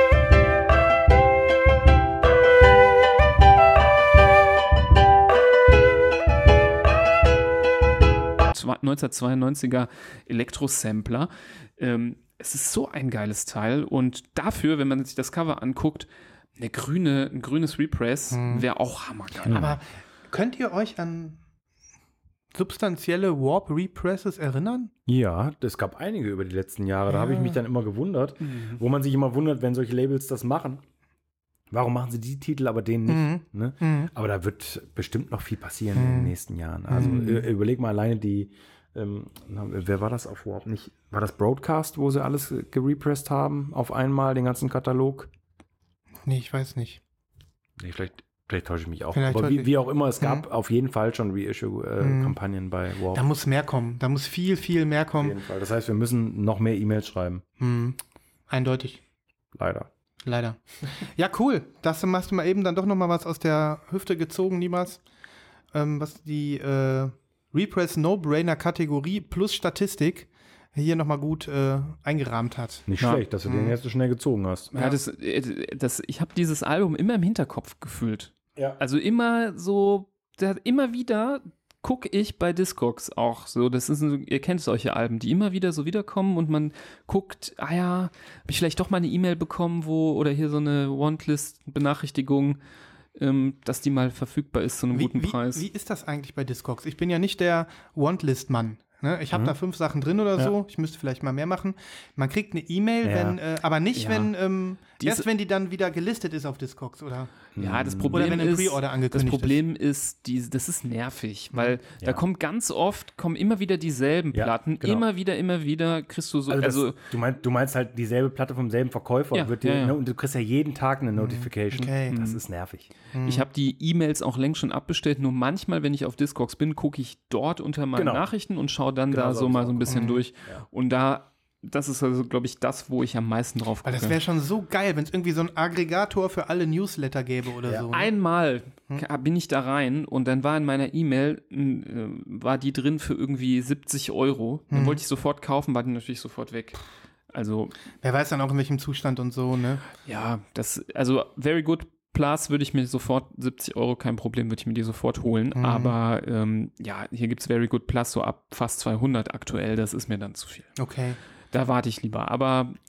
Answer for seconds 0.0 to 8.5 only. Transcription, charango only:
Already playing: E4 C5 E5 G5
0.13 E4 C5 G5
0.32 E4 G4 C5 E5 G5
0.71 E4 C5 E5 G5
0.90 E4 C5 G5
1.10 E4 G4 C5 E5 G5
1.48 E4 C5 E5 G5
1.69 E4 C5 G5
1.87 E4 G4 C5 E5 G5
2.24 E4 C5 E5 G5
2.43 E4 C5 G5
2.63 G4 B4 D5 G5 B5
3.03 B4 D5 G5 B5
3.21 B4 D5 B5
3.41 G4 B4 D5 G5 B5
3.79 B4 D5 G5 B5
3.97 B4 D5 B5
4.17 G4 B4 D5 G5 B5
4.57 B4 D5 G5 B5
4.76 B4 D5 B5
4.95 G4 B4 D5 G5 B5
5.34 B4 D5 G5 B5
5.53 B4 D5 B5
5.72 E4 G#4 B4 E5 G#5
6.11 E4 B4 E5 G#5
6.29 E4 B4 G#5
6.47 E4 G#4 B4 E5 G#5
6.86 E4 B4 E5 G#5
7.05 E4 B4 G#5
7.25 E4 G#4 B4 E5 G#5
7.63 E4 B4 E5 G#5
7.82 E4 B4 G#5
8.01 E4 G#4 B4 E5 G#5
8.39 E4 B4 E5 G#5

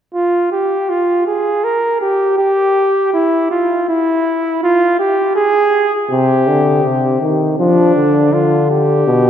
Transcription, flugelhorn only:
0.14 F4
0.51 G4
0.90 F4
1.27 G#4
1.64 A#4
2.01 G4
2.39 G4
3.13 E4
3.51 F4
3.89 E4
4.63 F4
4.99 G4
5.36 G#4
6.10 G4
7.58 D4
8.33 F4
8.71 G4

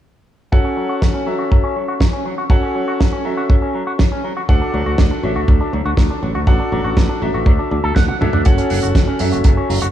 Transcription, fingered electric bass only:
4.49 D2
4.74 D2
4.86 D2
4.99 D2
5.23 A1
5.36 D2
5.48 D2
5.73 D2
5.85 D2
5.97 D2
6.23 A1
6.35 D2
6.47 A1
6.72 A1
6.84 A1
6.97 A1
7.22 A1
7.34 A1
7.46 D2
7.71 D2
7.84 D2
7.96 D2
8.21 D2
8.33 D2
8.46 F#1
8.71 F#1
8.83 F#1
8.95 F#1
9.20 F#2
9.32 F#1
9.45 F#1
9.70 F#1
9.82 F#1

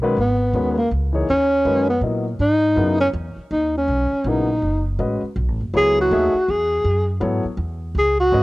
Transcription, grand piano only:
0.02 D#3 G#3 C#4 F#4 B4
0.54 D#3 G#3 C#4 F#4 B4
1.13 E3 A#3 D#4 G#4 C#5
1.65 D#3 G#3 C#4 F#4 B4
2.02 F#3 B3 E4 A#4 D#5
2.75 C#3 F#3 B3 E4 A#4
4.26 C#3 F#3 B3 E4 A#4
4.99 G#3 C#4 F#4 B4 D#5
5.73 F#3 B3 E4 A4 C#5
6.11 A3 D#4 G#4 C#5 E5
7.20 F#3 B3 E4 A4 C#5
8.32 G#3 C#4 F#4 B4 D#5

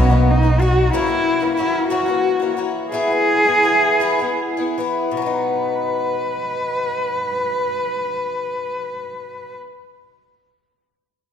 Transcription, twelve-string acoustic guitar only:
Already playing: B2 F#3 A#3 D#4
0.10 A#3 D#4 F#4
0.43 A#3 D#4 F#4
0.59 F#3 A#3 D#4 F#4
0.93 F#2 C#3 E3 A#3 C#4 F#4
1.07 E3 A#3 C#4 F#4
1.40 E3 A#3 C#4 F#4
1.57 E3 A#3 C#4 F#4
1.90 F#2 C#3 E3 A#3 C#4 F#4
2.06 E3 A#3 C#4 F#4
2.40 E3 A#3 C#4 F#4
2.57 E3 A#3 C#4 F#4
2.92 E3 B3 E4 G#4
3.10 B3 E4 G#4
3.45 B3 E4 G#4
3.63 E3 B3 E4 G#4
4.00 E3 B3 E4 G#4
4.19 B3 E4 G#4
4.57 B3 E4 G#4
4.78 E3 B3 E4 G#4
5.11 B2
5.17 F#3
5.22 B3
5.26 D#4

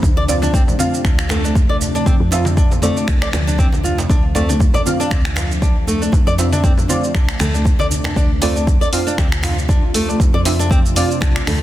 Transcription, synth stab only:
0.28 C4 F4 D5
0.79 C4 F4 F5
2.32 C4 F4 E5
2.82 C4 F4 D5
4.35 C4 F4 D5
4.86 C4 F4 F5
6.39 C4 F4 E5
6.89 C4 F4 D5
8.42 C4 F4 D5
8.93 C4 F4 F5
10.45 C4 F4 E5
10.96 C4 F4 D5

